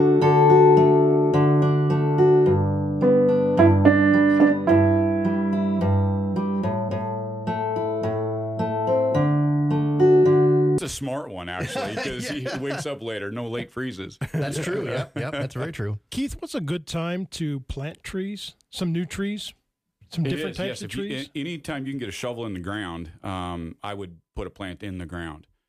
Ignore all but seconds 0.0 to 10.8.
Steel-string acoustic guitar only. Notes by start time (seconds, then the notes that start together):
Already playing: D3 A3 D4 F#4 A4
0.21 D3 A4
0.50 F#4
0.77 A3
1.34 D3
1.62 D4
1.90 A3
2.18 F#4
2.46 G2
3.01 G3
3.29 D4
3.57 G2
4.13 G3
4.40 B3
4.69 G2
5.25 G3
5.53 E4
5.81 G2
6.36 G3
6.63 A2
6.91 A2
7.47 A3
7.76 E4
8.03 A2
8.59 A3
8.87 C4
9.14 D3
9.70 A3
10.00 F#4
10.25 D3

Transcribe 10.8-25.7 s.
the smart one, actually, because he wakes up later. No late freezes. that's true. Yeah, yeah, that's very true. Keith, what's a good time to plant trees? Some new trees? Some It different is, types yes. of If you- trees? a- anytime you can get a shovel in the ground, um, I would put a plant in the ground.